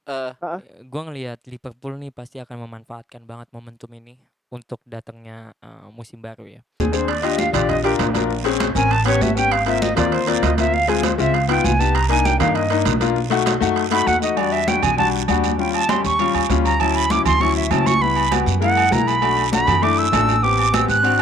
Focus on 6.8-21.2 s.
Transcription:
Already playing: upright bass D#2, flute G#4
6.92 grand piano C4 D4 G#4, flute C5, high conga, short guiro
7.08 flute D5, high conga, high timbale, long guiro
7.22 grand piano D4 F4 G4, flute D#5, high conga, high timbale
7.39 flute F5, high conga, short guiro
7.53 upright bass A#1, grand piano D4 F4 G4, flute D5, high conga, low conga, high timbale, short guiro
7.69 flute D#5, high conga, low conga, high timbale, long guiro
7.83 grand piano D4 F4 A#4, flute G4, high conga, high timbale
7.99 upright bass A#1, high conga, high timbale, low timbale, short guiro
8.14 grand piano D4 F4 A#4, high conga, high timbale, short guiro
8.30 high conga, long guiro
8.44 grand piano C4 C#4 G#4, high conga, high timbale
8.60 high conga, high timbale, short guiro
8.75 upright bass A1, grand piano C4 C#4 A#4, flute G#5, high conga, short guiro
8.91 flute A5, high conga, high timbale, long guiro
9.05 grand piano B3 C#4 G4, flute C#5, high conga, high timbale
9.21 upright bass G#1, flute E5, high conga, short guiro
9.35 grand piano B3 C#4 G4, flute G5, high conga, short guiro
9.51 flute F5, high conga, high timbale, long guiro
9.66 grand piano A#3 C4 F4, flute E5, high conga, high timbale
9.82 flute D#5, high conga, short guiro
9.96 upright bass D#2, grand piano A#3 C4 F4, flute D5, high conga, low conga, high timbale, short guiro
10.12 flute C5, high conga, high timbale, long guiro
10.27 grand piano A#3 C4 F4, flute D5, high conga, high timbale
10.42 upright bass D2, flute D#5, high conga, high timbale, low timbale, short guiro
10.57 grand piano A#3 C4 F4, flute E5, high conga, high timbale, short guiro
10.73 flute F5, high conga, long guiro
10.88 grand piano G#3 C4 F4, flute G#4, high conga, high timbale
11.03 flute C5, high conga, high timbale, short guiro
11.18 upright bass C#2, grand piano G#3 C4 F4, flute E5, high conga, short guiro
11.34 flute F5, high conga, high timbale, long guiro
11.48 grand piano B3 D#4 F4, flute G5, high conga, high timbale
11.64 upright bass C2, flute G#5, high conga, short guiro
11.79 grand piano B3 D#4 G4, flute A5, high conga, short guiro
11.95 flute A#5, high conga, high timbale, long guiro
12.09 grand piano A#3 D4 D#4, flute G#5, high conga, high timbale
12.25 flute G5, high conga, short guiro
12.40 upright bass G2, grand piano A#3 D4 D#4, flute F5, high conga, low conga, high timbale, short guiro
12.55 flute D#5, high conga, high timbale, long guiro
12.70 grand piano A#3 D4 D#4, high conga, high timbale
12.85 upright bass B1, high conga, high timbale, short guiro
13.00 grand piano A#3 D4 F4, high conga, high timbale, short guiro
13.16 high conga, long guiro
13.30 grand piano A3 D#4 F#4, high conga, high timbale
13.46 high conga, high timbale, short guiro
13.60 upright bass F#2, grand piano A3 D#4 F#4, high conga, short guiro
13.76 high conga, high timbale, long guiro
13.91 grand piano A3 D#4 F#4, flute B5, high conga, high timbale
14.07 upright bass E2, flute F#5, high conga, short guiro
14.22 grand piano A3 D#4 F#4, flute D#5, high conga, short guiro
14.36 grand piano G3 D4 F#4, flute D5, high conga, low agogo, long guiro
14.52 flute E5, high conga, low agogo
14.67 grand piano G3 D4 F#4, flute G5, high conga, short guiro
14.83 upright bass B1, flute G#5, high conga, low conga, low agogo, short guiro
14.97 grand piano G3 D4 F#4, flute A5, high conga, low conga, low agogo, long guiro
15.13 high conga
15.28 upright bass D#2, grand piano G3 D4 F#4, high conga, low agogo, short guiro
15.43 high conga, low agogo, short guiro
15.58 grand piano G3 C#4 F4, flute G5, high conga, long guiro
15.74 flute A5, high conga, low agogo
15.88 grand piano G3 C#4 G4, flute C6, high conga, low agogo, short guiro
16.04 upright bass D#2, flute C#6, high conga, short guiro
16.19 grand piano G3 C#4 F4, high conga, low agogo, long guiro
16.34 upright bass D#2, high conga, low agogo
16.49 upright bass D2, grand piano G3 C#4 F4, high conga, low timbale, short guiro
16.65 flute A#5, low agogo, short guiro
16.80 grand piano F#3 C#4 E4, flute A5, high conga, low agogo, long guiro
16.95 flute B5, high conga, low agogo
17.10 grand piano F#3 C#4 E4, flute D6, high conga, short guiro
17.25 upright bass D2, flute C6, high conga, low conga, low agogo, short guiro
17.40 grand piano F#3 C#4 E4, flute C#6, high conga, low conga, low agogo, long guiro
17.56 flute E5, high conga
17.70 upright bass C#2, grand piano F#3 C#4 E4, flute A5, high conga, low timbale, low agogo, short guiro
17.86 flute C#6, high conga, low agogo, short guiro
18.00 grand piano G3 B3 E4, flute B5, high conga, long guiro
18.16 high conga, low agogo
18.30 grand piano G3 B3 F#4, high conga, low agogo, short guiro
18.46 upright bass F#2, high conga, short guiro
18.61 grand piano G#3 A#3 E4, flute F#5, high conga, low agogo, long guiro
18.77 high conga, low agogo
18.91 upright bass B1, grand piano G#3 A#3 E4, flute A#5, high conga, short guiro
19.07 flute B5, high conga, low agogo, short guiro
19.22 grand piano A3 D4 F#4, high conga, low agogo, long guiro
19.37 high conga, low agogo
19.52 grand piano A3 D4 F#4, flute B5, high conga, short guiro
19.67 upright bass F#2, high conga, low conga, low agogo, short guiro
19.82 grand piano A3 D4 E4, flute D6, high conga, low agogo, long guiro
19.98 flute E6, high conga
20.12 upright bass A1, grand piano A3 D4 A4, high conga, low timbale, low agogo, short guiro
20.28 high conga, low agogo, short guiro
20.42 grand piano B3 C4 G4, flute D6, high conga, long guiro
20.59 high conga, low agogo
20.73 grand piano B3 C4 G4, flute E6, high conga, low agogo, short guiro
20.88 upright bass G#1, flute F#6, high conga, short guiro
21.03 grand piano C4 D4 F#4, high conga, low agogo, long guiro

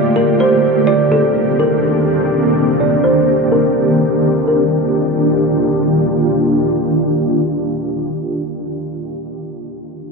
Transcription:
Already playing: ambient pad D3 A3 A#3 F4 G4, kalimba D5
0.16 kalimba A#4
0.40 kalimba C5
0.63 ambient pad D#3 A#3 C4 D4
0.87 kalimba D5
1.12 kalimba A4
1.60 kalimba A#4
2.80 kalimba D5
3.04 kalimba C5
3.52 kalimba A#4
4.48 ambient pad D#3 A#3 D4 F4 G4, kalimba A#4

